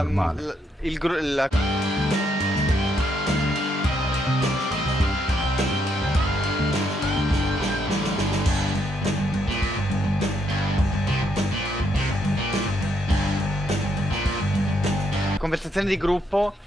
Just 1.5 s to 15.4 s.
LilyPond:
<<
  \new Staff \with { instrumentName = "Lead electric guitar" } { \time 4/4 \key g \minor \tempo 4 = 104 g''4 bes''4 g''8 f''8 f''4 | ees''4 d''8 ees''8 f''8 g''8 g''4 | f''4 r8 g''4. r4 | r1 |
r1 | r1 | }
  \new Staff \with { instrumentName = "Distorted electric guitar" } { \clef bass \time 4/4 \key g \minor <g, d g>8 <g, d g>8 <g, d g>8 <g, d g>8 <g, d g>8 <g, d g>8 <g, d g>8 <g, d g>8 | <c g c'>8 <c g c'>8 <c g c'>8 <c g c'>8 <c g c'>8 <c g c'>8 <c g c'>8 <c g c'>8 | <g, d g>8 <g, d g>8 <g, d g>8 <g, d g>8 <g, d g>8 <g, d g>8 <g, d g>8 <g, d g>8 | g,8 g,8 g,16 g,16 g,16 bes,8 g,16 g,16 g,16 g,8 g,8 |
g,16 g,16 c16 g,16 g,16 bes,8 g,16 c16 g,16 g,16 bes,8 g,16 g,8 | g,8 g,8 g,16 g,16 g,16 bes,8 g,16 g,16 g,16 g,8 g,8 | }
  \new Staff \with { instrumentName = "Picked electric bass" } { \clef bass \time 4/4 \key g \minor g,8. d,16 g16 r16 g,16 d,16 g,8 r8 d,8 r8 | c,8. c16 c,16 r16 a,,16 c,16 g,16 r16 a,,16 c,8 g,8 d,16 | g,,8. d,16 g,16 r16 g,,16 d,16 g,,8 bes,,8 a,,8 g,,8 | g,,8 g,,8 g,,16 g,,16 g,,16 bes,,8 g,,16 g,,16 g,,16 g,,8 g,,8 |
g,,16 g,,16 c,16 g,,16 g,,16 bes,,8 g,,16 c,16 g,,16 g,,16 bes,,8 g,,16 g,,8 | g,,8 g,,8 g,,16 g,,16 g,,16 bes,,8 g,,16 g,,16 g,,16 g,,8 g,,8 | }
  \new DrumStaff \with { instrumentName = "Drums" } \drummode { \time 4/4 <bd cymr>8 cymr8 <cymr sn>8 cymr16 sn16 <bd cymr>8 <bd cymr>8 <cymr sn>8 cymr8 | <bd cymr>8 cymr8 <cymr sn>16 sn16 cymr16 sn16 <bd cymr>8 <bd cymr>8 <cymr sn>8 cymr8 | <bd cymr>8 cymr8 <cymr sn>16 sn16 cymr8 <bd sn>8 sn8 sn16 sn16 sn16 sn16 | <cymc bd>8 cymc8 <cymc sn>8 cymc16 <bd sn>16 <cymc bd>8 cymc8 <cymc sn>8 cymc8 |
<cymc bd>8 cymc8 <cymc sn>8 cymc16 bd16 <cymc bd>8 cymc8 <cymc sn>8 cymc8 | <cymc bd>8 cymc8 <cymc sn>8 cymc16 <bd sn>16 <cymc bd>8 cymc8 <cymc sn>16 sn16 cymc8 | }
>>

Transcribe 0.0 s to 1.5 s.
normale. la- il la